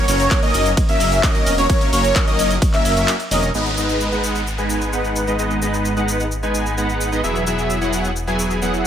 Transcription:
0.08 detuned saw bass F#1, supersaw synth F#3 A#3 C#4 A#4 C#5, analog synth lead C#5, open hi-hat, cabasa
0.20 closed hi-hat, cabasa
0.31 kick, clap, closed hi-hat, ride, cabasa
0.43 supersaw synth F#3 A#3 C#4 A#4 D#5, analog synth lead D#5, closed hi-hat, cabasa
0.54 detuned saw bass F#1, open hi-hat, cabasa
0.66 closed hi-hat, cabasa
0.77 kick, closed hi-hat, ride, cabasa
0.89 supersaw synth F#3 A#3 C#4 A#4 E5, analog synth lead E5, closed hi-hat, cabasa
1.00 detuned saw bass F#1, open hi-hat, cabasa
1.12 closed hi-hat, cabasa
1.23 supersaw synth F#3 A#3 A#4 D#5, analog synth lead D#5, kick, clap, closed hi-hat, ride, cabasa
1.35 closed hi-hat, cabasa
1.46 detuned saw bass E1, open hi-hat, cabasa
1.58 supersaw synth F#3 A#3 C#4 A#4 C#5, analog synth lead C#5, closed hi-hat, cabasa
1.70 supersaw synth F#3 A#3 C#4 C#5, analog synth lead C#5, kick, closed hi-hat, ride, cabasa
1.81 closed hi-hat, cabasa
1.93 detuned saw bass F#1, supersaw synth F#3 A#3 C#4 A#4 C#5, analog synth lead C#5, open hi-hat, cabasa
2.04 closed hi-hat, cabasa
2.16 kick, clap, closed hi-hat, ride, cabasa
2.27 supersaw synth F#3 A#3 C#4 A#4 D#5, analog synth lead D#5, closed hi-hat, cabasa
2.39 detuned saw bass F#1, open hi-hat, cabasa
2.51 closed hi-hat, cabasa
2.62 kick, closed hi-hat, ride, cabasa
2.73 supersaw synth F#3 A#3 C#4 A#4 E5, analog synth lead E5, clap, closed hi-hat, cabasa
2.85 detuned saw bass F#1, open hi-hat, cabasa
2.97 supersaw synth F#3 A#3 C#4 A#4 E5, analog synth lead E5, closed hi-hat, cabasa
3.08 clap, closed hi-hat, ride, cabasa
3.20 closed hi-hat, cabasa
3.31 detuned saw bass E1, supersaw synth F#3 A#3 C#4 A#4 D#5, analog synth lead D#5, open hi-hat, cabasa
3.43 closed hi-hat, cabasa
3.54 detuned saw bass G#1, supersaw synth G#3 B3 D#4 B4 D#5, downlifter, cabasa
3.66 cabasa
3.77 supersaw synth G#3 B3 D#4 B4 D#5, cabasa
3.89 cabasa
4.01 cabasa
4.12 supersaw synth G#3 B3 D#4 B4 F#5, cabasa
4.24 cabasa
4.35 cabasa
4.47 cabasa
4.58 supersaw synth G#3 B3 D#4 B4 G#5, cabasa
4.70 cabasa
4.81 cabasa
4.93 supersaw synth G#3 B3 D#4 B4 F#5, cabasa
5.04 cabasa
5.16 cabasa
5.27 supersaw synth G#3 B3 D#4 B4 D#5, cabasa
5.39 supersaw synth G#3 B3 D#4 B4 D#5, cabasa
5.51 cabasa
5.62 supersaw synth G#3 B3 D#4 B4 D#5, cabasa
5.74 cabasa
5.85 cabasa
5.96 supersaw synth G#3 B3 D#4 B4 F#5, cabasa
6.08 cabasa
6.20 cabasa
6.32 cabasa
6.43 supersaw synth G#3 B3 D#4 B4 G#5, cabasa
6.55 cabasa
6.66 cabasa
6.77 supersaw synth G#3 B3 D#4 B4 F#5, cabasa
6.89 cabasa
7.01 cabasa
7.12 supersaw synth G#3 B3 D#4 B4 D#5, cabasa
7.23 detuned saw bass E1, supersaw synth F#3 B3 E4 G#4 E5, cabasa
7.36 cabasa
7.47 supersaw synth F#3 B3 E4 G#4 E5, cabasa
7.58 cabasa
7.70 cabasa
7.81 supersaw synth F#3 B3 E4 G#4 F#5, cabasa
7.93 cabasa
8.05 cabasa
8.16 cabasa
8.27 supersaw synth F#3 B3 E4 G#4 G#5, cabasa
8.39 cabasa
8.51 cabasa
8.62 supersaw synth F#3 B3 E4 G#4 F#5, cabasa
8.74 cabasa

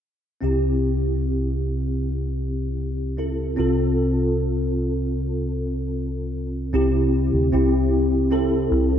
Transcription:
0.41 tine electric piano C2 C3 C4 E4 G4
3.17 tine electric piano C4 E4 A4
3.56 tine electric piano C2 C3 C4 F4 A4
6.73 fingered electric bass C2, tine electric piano C3 C4 E4 G4
7.33 fingered electric bass D2
7.52 fingered electric bass C2, tine electric piano C4 E4 G4
8.31 tine electric piano C4 E4 A4
8.72 fingered electric bass C2

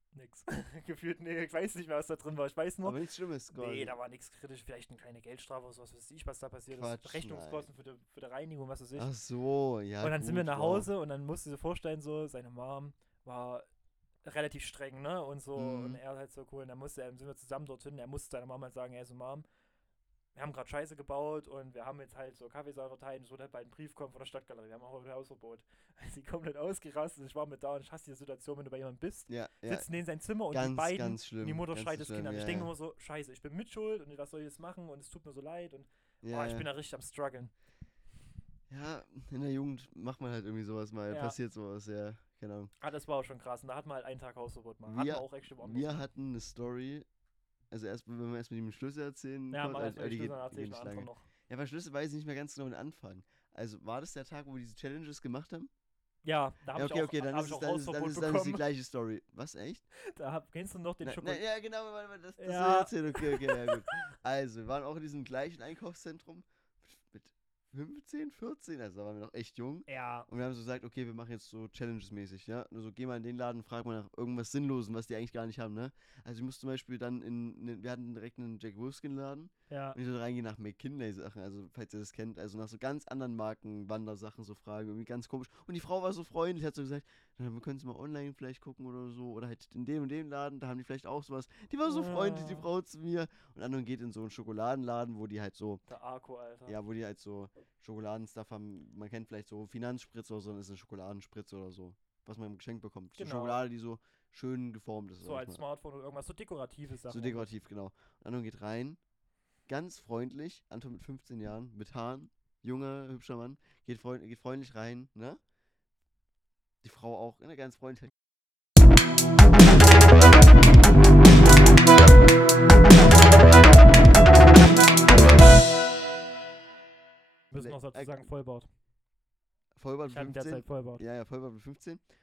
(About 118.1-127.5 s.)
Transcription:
118.77 wobble bass E1, supersaw synth B2 E3 E4, kick, closed hi-hat
118.97 finger snap, closed hi-hat
119.18 closed hi-hat
119.39 wobble bass E1, kick, open hi-hat
119.59 snare, closed hi-hat
119.80 wobble bass E2, closed hi-hat
119.84 closed hi-hat
119.87 closed hi-hat
119.91 finger snap
120.01 closed hi-hat
120.12 wobble bass E2
120.21 brass ensemble B3 E4 B4, open hi-hat
120.33 wobble bass B1, finger snap
120.42 kick, closed hi-hat
120.53 wobble bass E1
120.63 finger snap, closed hi-hat
120.74 kick
120.84 wobble bass E1, closed hi-hat
120.95 wobble bass G1
121.04 open hi-hat
121.25 snare, closed hi-hat
121.46 brass ensemble B3 E4 B4, closed hi-hat
121.49 closed hi-hat
121.53 closed hi-hat
121.57 finger snap
121.66 closed hi-hat
121.77 finger snap
121.87 brass ensemble B3 E4 B4, open hi-hat
121.98 wobble bass E2, finger snap
122.08 wobble bass E1, grand piano B4, kick, closed hi-hat
122.28 finger snap, closed hi-hat
122.49 closed hi-hat
122.70 wobble bass E1, grand piano B4, kick, open hi-hat
122.90 snare, closed hi-hat
123.11 wobble bass E2, closed hi-hat
123.15 closed hi-hat
123.18 closed hi-hat
123.22 finger snap
123.32 grand piano D5, closed hi-hat
123.43 wobble bass E2
123.52 brass ensemble B3 E4 B4, open hi-hat
123.64 wobble bass B1, finger snap
123.73 grand piano E5, kick, closed hi-hat
123.84 wobble bass E1
123.94 finger snap, closed hi-hat
124.05 kick
124.15 wobble bass E1, grand piano E5, closed hi-hat
124.26 wobble bass D2
124.35 open hi-hat
124.56 snare, closed hi-hat
124.77 brass ensemble B3 E4 B4, closed hi-hat
124.80 closed hi-hat
124.84 closed hi-hat
124.88 finger snap
124.97 closed hi-hat
125.09 wobble bass G1, finger snap
125.18 wobble bass D2, open hi-hat
125.29 finger snap
125.39 wobble bass E1, supersaw synth B2 E3 E4, brass ensemble B3 E4 B4, grand piano E5, kick, crash

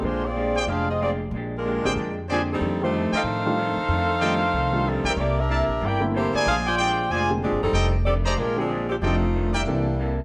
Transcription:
0.02 upright bass A#1, hollow-body jazz guitar A#2 G#3 D4, saxophone section G#3 D4 F4 C5
0.06 hollow-body jazz guitar G4
0.25 saxophone section C4 F4 G#4 D5
0.35 hollow-body jazz guitar A#2 G#3 D4 G4
0.56 trumpet section G#4 C5 D5 G5
0.67 upright bass F1, hollow-body jazz guitar A#2 G#3 D4 G4, saxophone section D4 G#4 C5 F5
0.90 saxophone section C4 F4 G#4 D#5
1.01 hollow-body jazz guitar A#2 G#3 D4 G4, saxophone section C4 F4 G#4 D5
1.31 upright bass A#1, hollow-body jazz guitar A#2
1.35 hollow-body jazz guitar G#3 D4 G4
1.57 saxophone section G#3 D4 F4 A#4
1.65 hollow-body jazz guitar A#2 G#3 D4 G4
1.83 upright bass A1, grand piano D3 G#3 A#3 C4 G4, trumpet section G#4 C5 D5 G5
1.96 upright bass F2, hollow-body jazz guitar A#2 G#3 D4 G4
2.28 hollow-body jazz guitar A#2 G#3 D4 G4, grand piano D3 G#3 A#3 C4 D4, saxophone section F3 C4 G4, trumpet section G#4 C5 D5 G#5
2.33 saxophone section D4
2.53 saxophone section G3 C4 D#4 A4
2.61 upright bass F2, hollow-body jazz guitar F2 D#3 A3 D4
2.81 grand piano D#3 G3 A3 D4 F4, saxophone section A3 D#4 G4 C5
2.94 hollow-body jazz guitar F2 D#3 A3 D4
3.12 trumpet section A4 D5 D#5 G5, saxophone section C5, muted upright bass stroke
3.16 saxophone section D#4 A4 F5
3.24 hollow-body jazz guitar F2 D#3 A3, upright bass A2
3.28 hollow-body jazz guitar D4
3.45 grand piano D#3 G3 A3 D4 F4
3.58 hollow-body jazz guitar F2 D#3 A3 D4
3.77 muted upright bass stroke
3.88 upright bass F2, hollow-body jazz guitar F2 D#3
3.93 hollow-body jazz guitar A3 D4
4.20 hollow-body jazz guitar F2 D#3, grand piano D#3 G3 A3 D4 F4, trumpet section A4 D5 D#5 G5
4.24 hollow-body jazz guitar A3 D4
4.53 upright bass C2, hollow-body jazz guitar F2 D#3 A3 D4
4.72 grand piano D#3 G3 A3 D4 F4
4.86 hollow-body jazz guitar F2 D#3 A3 D4, saxophone section G3 C4 D#4 A4
5.04 upright bass A#1, trumpet section A#4 D5 E5 G5
5.08 saxophone section G3 C4 D#4 A#4
5.16 upright bass C2, hollow-body jazz guitar C3 A#3 E4 A4, saxophone section A#3 G4 C#5 D5
5.21 saxophone section E4
5.40 saxophone section D4 G4 A#4 E5
5.49 hollow-body jazz guitar C3 A#3 E4 A4, trumpet section A#4 D5 E5 A5
5.68 upright bass A#1
5.81 upright bass G1, hollow-body jazz guitar C3 A#3 E4 A4
5.85 saxophone section E4 A#4 D5 G5
6.00 grand piano D3 A3 A#3 C4 E4
6.14 hollow-body jazz guitar C3 A#3 E4 A4, saxophone section A#3 E4 G4 C5
6.33 saxophone section A#3 E4 G4 D5, trumpet section G#4 C5 D5 G#5, muted upright bass stroke
6.46 upright bass A#1, hollow-body jazz guitar A#2 G#3 D4 G4, saxophone section D4 G#4 C5 F5
6.66 saxophone section F4 C5 D5 G5
6.78 hollow-body jazz guitar A#2 G#3 D4 G4, trumpet section G#4 C5 D5 G5
7.10 upright bass F1, hollow-body jazz guitar A#2 G#3 D4 G4, saxophone section F4 C5 D5 G#5, trumpet section G#4 C5 D5 G#5
7.29 grand piano D3 G#3 A#3 C4 G4
7.42 hollow-body jazz guitar A#2 G#3 D4 G4, saxophone section F3 C4 D4 G#4
7.52 upright bass G1
7.63 upright bass F#1, saxophone section G3 C4 D#4 A4
7.73 upright bass F1, hollow-body jazz guitar F2 D#3 A3, trumpet section A4 D5 D#5 G5
7.78 hollow-body jazz guitar D4
8.05 hollow-body jazz guitar F2 D#3 A3 D4, saxophone section C4 G4 A4 D5
8.24 saxophone section A3 D#4 G4 C5, trumpet section G#4 C5 D5 A#5
8.38 upright bass A#1, hollow-body jazz guitar A#2 G#3 D4 G4, saxophone section G#3 D4 F4 A#4
8.56 grand piano D3 G#3 A#3 C4 G4, saxophone section F3 C4 D4 G#4
8.69 hollow-body jazz guitar A#2 G#3 D4 G4
8.89 saxophone section F3 C4 D4 G4
9.02 upright bass F1, hollow-body jazz guitar F2 D#3 A3 D4, grand piano F3 A3 D4 D#4 G4, saxophone section A3 C4 D#4 F4, trumpet section A4 D5 D#5 G5
9.35 hollow-body jazz guitar F2 D#3 A3 D4
9.53 saxophone section G3 A#3 D4 E4, trumpet section A#4 D5 E5 G5
9.66 upright bass C2, hollow-body jazz guitar C3 A#3 E4 A4, grand piano E3 A#3 C4 D4 A4
10.00 hollow-body jazz guitar C3 A#3 E4 A4

